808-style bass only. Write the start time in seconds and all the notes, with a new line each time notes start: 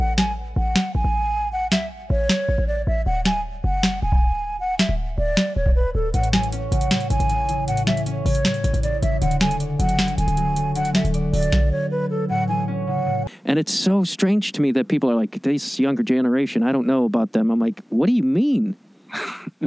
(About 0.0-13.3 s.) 0.00 A1
0.56 A1
0.95 A1
1.04 A1
1.72 C#2
1.91 A1
2.10 A1
2.49 A1
2.58 A1
2.87 A1
3.06 D1
3.64 F#1
4.02 D1
4.89 D1
5.18 D1
5.56 D1
5.95 D1
6.14 A1
6.72 A1
7.10 A1
7.20 A1
7.87 C#2
8.06 A1
8.26 A1
8.64 A1
8.74 A1
9.03 A1
9.22 D1
9.79 F#1
10.18 D1
10.27 C#1
11.04 D1
11.33 D1